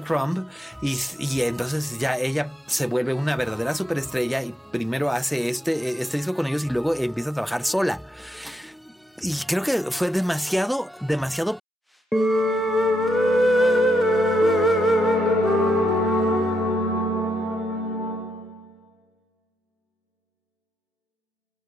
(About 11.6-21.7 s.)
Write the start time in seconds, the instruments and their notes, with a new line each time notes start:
12.12 synth drone F#2 A3, singing bowl A3 A4, shakuhachi A4
13.08 shakuhachi B4
14.02 shakuhachi A4
14.42 synth bell E4
15.26 synth bell A4
15.43 shakuhachi G4
15.89 shakuhachi F#4